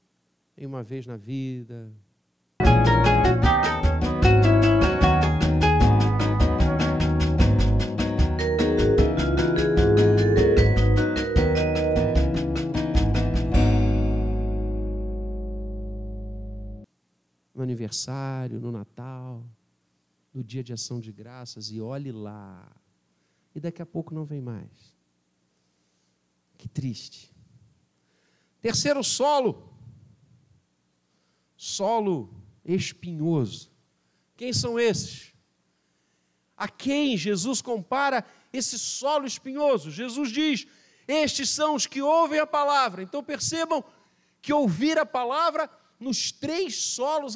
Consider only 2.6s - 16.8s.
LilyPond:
<<
  \new Staff \with { instrumentName = "Vibraphone" } { \time 4/4 \key gis \minor \tempo 4 = 151 r1 | r1 | r1 | r2 r8 ais'8 gis'8 fis'8 |
e'8 eis'8 fis'8 gis'8 fis'8 gis'8 a'8 ais'8 | b'8 dis'8 fis'8 ais'8 b'8 dis''8 r4 | r1 | r1 |
r1 | }
  \new Staff \with { instrumentName = "Hollow-body jazz guitar" } { \time 4/4 \key gis \minor gis'8 ais'8 gis'8 fis'8 g'8 a'4 r8 | fis'8 e'8 e'8 fis'8 fis'8 gis'4 gis'8~ | gis'2.~ gis'8 r8 | r1 |
r1 | r1 | r1 | r1 |
r1 | }
  \new Staff \with { instrumentName = "Alto flute" } { \time 4/4 \key gis \minor cis'2 dis'4 cis'8 b8 | cis'2.~ cis'8 r8 | b2 cis'4 cis'4 | r1 |
r1 | r1 | r1 | r1 |
r1 | }
  \new Staff \with { instrumentName = "Nylon-string guitar" } { \time 4/4 \key gis \minor << { <e gis cis'>4 <e gis cis'>8 r8 <b cis' g'>4. <fis b dis'>8~ | <fis b dis'>4 r8 <fis b dis'>8 <fis b dis'>8 r8 <fis b dis'>8 r8 | <fis b dis'>8 r8 <fis b dis'>8 <fis b dis'>4 <fis b dis'>4. | <fis b dis'>4. <fis b dis'>4. <fis b dis'>4 |
<e b dis'>4 <e b dis'>4. <e b dis'>4 <fis b dis'>8~ | <fis b dis'>4 <fis b dis'>8 r8 <fis b dis'>4. <e b dis'>8~ | <e b dis'>4. <e b dis'>4 <e b dis'>4 <gis, fis b dis'>8~ | <gis, fis b dis'>1~ |
<gis, fis b dis'>1 | } \\ { ais,2 dis2 | gis,2 dis2 | gis,2 dis2 | gis,2 dis2 |
cis2 gis,2 | gis,2 dis2 | cis2 gis,4. r8 | r1 |
r1 | } >> }
  \new Staff \with { instrumentName = "Upright bass" } { \clef bass \time 4/4 \key gis \minor ais,,4. ais,,8 dis,4 dis,4 | gis,,4. dis,8 dis,4 dis,4 | gis,,4. dis,8 dis,4 dis,4 | gis,,8 gis,,8 r4 dis,4. gis,,16 r16 |
cis,8 cis,8 r4 gis,,4. cis,16 r16 | gis,,8 gis,,8 r4 dis,4. gis,,16 r16 | cis,8 cis,8 r4 gis,,4 ais,,8 gis,,8~ | gis,,1~ |
gis,,1 | }
  \new DrumStaff \with { instrumentName = "Drums" } \drummode { \time 4/4 <bd sn>8 sn8 <ss sn>8 <bd sn>8 <bd sn>8 <ss sn>8 sn8 <bd sn>8 | <bd ss sn>8 sn8 sn8 <bd ss sn>8 <bd sn>8 sn8 <ss sn>8 <bd sn>8 | <bd sn>8 sn8 <ss sn>8 <bd sn>8 <bd sn>8 <ss sn>8 sn8 <bd sn>8 | <bd ss sn>8 sn8 sn8 <bd ss sn>8 <bd sn>8 sn8 <ss sn>8 <bd sn>8 |
<bd sn>8 sn8 <ss sn>8 <bd sn>8 <bd sn>8 <ss sn>8 sn8 <bd sn>8 | <bd ss sn>8 sn8 sn8 <bd ss sn>8 <bd sn>8 sn8 <ss sn>8 <bd sn>8 | <bd sn>8 sn8 <ss sn>8 <bd sn>8 <bd sn>8 <ss sn>8 sn8 <cymc bd>8 | r4 r4 r4 r4 |
r4 r4 r4 r4 | }
>>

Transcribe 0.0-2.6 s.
em uma vez na vida,